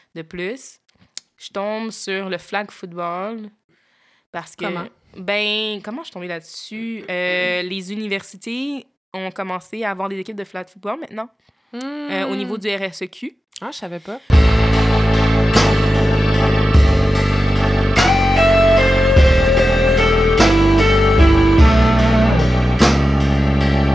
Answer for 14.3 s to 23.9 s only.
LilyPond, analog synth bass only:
\new Staff \with { instrumentName = "Analog synth bass" } { \clef bass \time 12/8 \key a \mixolydian \tempo 4. = 50 a,,4. gis,,4. g,,4. fis,,4. | e,,4. g,,4. b,,4. cis,4. | }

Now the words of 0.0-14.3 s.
de plus. Je tombe sur le flag football parce que... Comment? Ben, comment je suis tombée là-dessus? Euh, les universités ont commencé à avoir des équipes de flag football maintenant, euh, au niveau du RSEQ. Ah, je savais pas.